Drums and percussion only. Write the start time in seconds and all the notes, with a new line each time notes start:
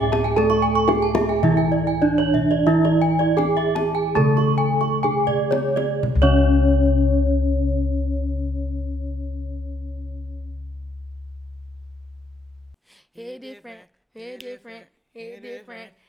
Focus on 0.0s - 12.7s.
0.00 kendang slap
0.13 kendang high
0.25 kendang slap
0.38 kendang high
0.50 kendang slap
0.89 kendang high
1.15 kendang high, kendang low
1.43 kendang low
1.58 kendang slap
2.19 kendang slap
2.34 kendang low
2.52 kendang slap
2.85 kendang slap
3.20 kendang slap
3.38 kendang high, kendang low
3.57 kendang slap
3.76 kendang high
4.16 kendang low
4.38 kendang slap
4.81 kendang slap
5.04 kendang low
5.28 kendang low
5.52 kendang high
5.77 kendang high
6.03 kendang low